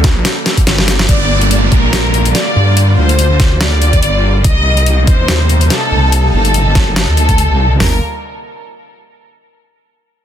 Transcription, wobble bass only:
0.67 G1
1.09 G1
1.72 A#1
1.93 A#1
2.56 G2
2.98 D2
3.40 D2
4.03 G1
4.45 C2
5.07 D#2
5.28 D#2
5.91 C2
6.33 G1
6.75 G1
7.08 D2
7.50 C2
7.80 G1

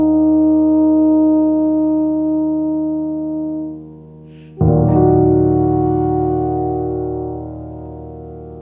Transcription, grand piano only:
Already playing: D#2 D#3 F#3 A#3
4.61 D#2
4.67 A#2
4.75 F#3
4.82 A#3
4.89 D#4
4.96 F#4

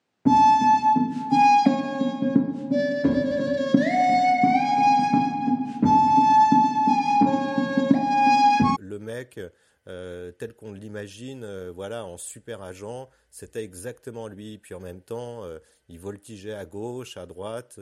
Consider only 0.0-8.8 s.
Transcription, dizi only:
0.27 A5
1.30 G#5
1.66 C#5
2.71 D5
3.04 C#5
3.14 D5
3.24 C#5
3.31 D5
3.37 C#5
3.47 D5
3.57 C#5
3.75 F#5
4.45 G#5
5.84 A5
6.88 G#5
7.26 C#5
7.94 G#5
8.63 C#6

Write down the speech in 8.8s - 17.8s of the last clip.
le mec euh, tel qu'on l'imagine, euh, voilà, en super agent. C'était exactement lui. Puis en même temps, euh, il voltigeait à gauche, à droite.